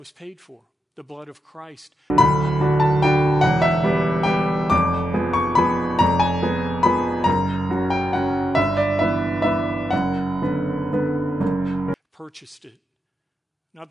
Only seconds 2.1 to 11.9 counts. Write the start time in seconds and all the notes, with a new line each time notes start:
Already playing: B0 B1 D3 D4 F#4 B4
2.18 D1 D2 B5
2.60 D3 D4 F#4
2.80 A5
3.02 D3 D4 F#4 G5
3.41 E1 E2 F#5
3.62 E5
3.83 G3 B3 G4
4.23 G3 B3 G4 G5
4.70 F1 F2 D6
5.14 F3 B3 G#4
5.33 C#6
5.55 F3 B3 G#4 B5
5.99 F1 F2 A#5
6.20 G#5
6.42 B3 G#4
6.83 F3 B3 G#4 B5
7.24 F#1 F#2 A#5
7.70 C#3 C#4 F#4
7.90 G5
8.13 C#3 C#4 F#4 F#5
8.55 G1 G2 E5
8.77 D5
8.99 E3 B3 B4 E5
9.42 E3 B3 B4 E5
9.91 F#1 F#2 F#5
10.42 D3 B3 B4
10.93 D3 B3 B4
11.40 F#1 F#2
11.88 C#3 C#4 A#4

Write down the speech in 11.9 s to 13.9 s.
purchased it. Not